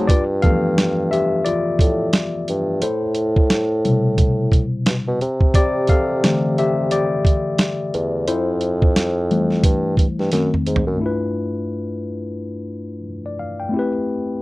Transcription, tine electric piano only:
0.00 0.11 A3 medium
0.00 0.10 D#4 medium
0.00 0.10 F#4 medium
0.00 0.11 G#4 medium
0.00 0.10 C5 medium
0.07 0.25 F4 medium
0.07 0.23 D5 loud
0.42 1.42 E3 medium
0.42 1.41 F3 soft
0.42 1.41 A3 soft
0.42 1.42 B3 soft
0.42 1.08 A4 medium
0.42 1.13 F5 loud
1.11 1.44 G4 medium
1.11 1.46 E5 medium
1.45 2.78 F4 medium
1.45 2.85 D5 medium
2.82 4.83 E4 medium
2.82 4.82 C5 medium
3.85 4.33 B2 medium
3.85 4.32 C3 medium
3.85 4.32 G3 medium
5.55 5.87 G4 medium
5.55 5.90 D5 loud
5.89 6.54 A4 medium
5.89 6.59 F5 medium
6.24 6.71 D3 medium
6.24 6.72 E3 medium
6.24 6.72 A3 medium
6.59 6.90 G4 medium
6.59 6.89 E5 medium
6.92 8.24 G4 medium
6.92 8.32 D5 medium
8.28 10.28 E4 medium
8.28 10.28 C5 medium
9.31 10.28 E3 medium
9.31 10.28 G3 soft
9.31 10.29 A3 medium
10.33 10.80 D#3 soft
10.33 10.80 A3 soft
10.33 10.81 C4 medium
10.96 12.98 G2 medium
10.96 12.99 A3 medium
10.96 13.00 D4 medium
11.01 13.01 E4 medium
11.01 13.02 F4 medium
11.06 13.03 B4 medium
13.26 13.38 D5 soft
13.39 13.58 F5 medium
13.60 13.92 G5 soft
13.69 14.42 A3 medium
13.69 14.42 C4 medium
13.74 14.42 E4 medium
13.74 14.42 G4 medium
13.79 14.42 B4 medium

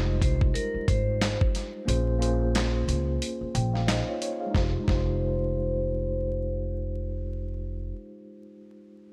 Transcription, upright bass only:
0.00 0.17 F1 loud
0.22 0.49 C2 medium
0.74 muted upright bass stroke soft
0.88 1.32 G#1 medium
1.88 2.84 A#1 loud
2.88 3.16 C#2 loud
3.41 muted upright bass stroke soft
3.55 3.99 A#1 loud
4.55 4.75 F1 loud
4.88 7.91 F1 medium

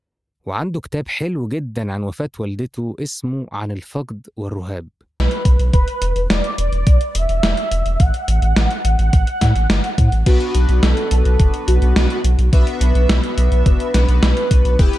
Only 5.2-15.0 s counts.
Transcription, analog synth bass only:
5.45 5.56 B1 medium
5.59 5.70 B1 medium
5.74 5.84 E1 loud
6.02 6.13 E1 loud
6.16 6.27 E1 medium
6.30 6.41 E1 loud
6.58 6.69 E1 loud
6.72 6.83 E1 medium
6.87 6.98 B1 loud
7.15 7.26 E1 loud
7.29 7.40 E1 medium
7.43 7.54 E1 loud
7.72 7.82 E1 medium
7.86 7.97 E1 medium
8.00 8.11 A1 loud
8.28 8.39 A1 loud
8.42 8.53 A1 medium
8.56 8.67 A1 loud
8.85 8.96 A1 medium
8.99 9.10 A1 medium
9.13 9.24 A1 loud
9.41 9.52 A2 medium
9.55 9.66 A1 medium
9.70 9.80 G1 loud
9.98 10.09 A2 medium
10.12 10.23 A1 medium
10.26 10.37 B1 medium
10.55 10.66 B1 medium
10.69 10.80 B1 medium
10.83 10.94 B1 loud
11.11 11.22 B1 medium
11.25 11.36 B1 medium
11.40 11.50 F#1 loud
11.68 11.79 B1 medium
11.82 11.93 B1 medium
11.96 12.07 B1 loud
12.24 12.35 B1 loud
12.38 12.49 B1 medium
12.53 12.64 B1 loud
12.81 12.92 B1 medium
12.95 13.06 B1 medium
13.09 13.20 B1 loud
13.38 13.48 B1 medium
13.52 13.63 B1 medium
13.66 13.77 F#1 loud
13.94 14.05 B1 medium
14.09 14.19 B1 medium
14.23 14.33 B1 loud
14.51 14.62 B1 medium
14.65 14.76 B1 medium
14.79 14.90 E1 loud

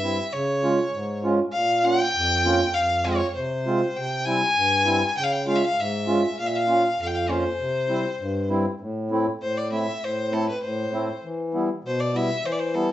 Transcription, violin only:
0.00 0.34 E5 loud
0.33 1.24 C#5 medium
1.52 1.86 F5 loud
1.85 2.75 G5 loud
2.74 3.06 F5 loud
3.04 3.35 C#5 loud
3.36 3.98 C5 medium
3.97 4.26 G5 loud
4.25 5.17 G#5 loud
5.17 5.25 G5 medium
5.24 5.34 F5 medium
5.32 5.47 G5 medium
5.48 5.57 F5 loud
5.56 5.66 E5 medium
5.64 5.82 F5 loud
5.80 6.39 E5 medium
6.39 6.48 F5 medium
6.47 6.57 E5 medium
6.55 7.00 F5 loud
7.01 7.08 F5 medium
7.07 7.17 G5 medium
7.15 7.32 F5 medium
7.31 8.51 C5 medium
9.42 9.59 C5 medium
9.57 9.72 D5 medium
9.73 10.06 E5 medium
10.04 10.35 C5 medium
10.33 10.48 A4 medium
10.49 10.62 B4 medium
10.63 11.19 C5 medium
11.87 12.02 C5 medium
12.00 12.18 D5 medium
12.16 12.47 E5 medium
12.46 12.54 C5 medium
12.52 12.61 D5 medium
12.59 12.76 C5 medium
12.75 12.92 A4 medium

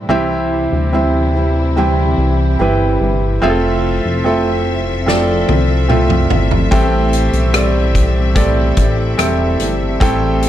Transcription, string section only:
0.09 3.39 C3 medium
0.09 3.39 E3 medium
0.09 3.39 G3 medium
0.09 3.39 E4 medium
3.42 6.68 F3 medium
3.42 10.48 A3 medium
3.42 10.48 C4 medium
3.42 10.48 E5 medium
6.73 10.48 G3 medium

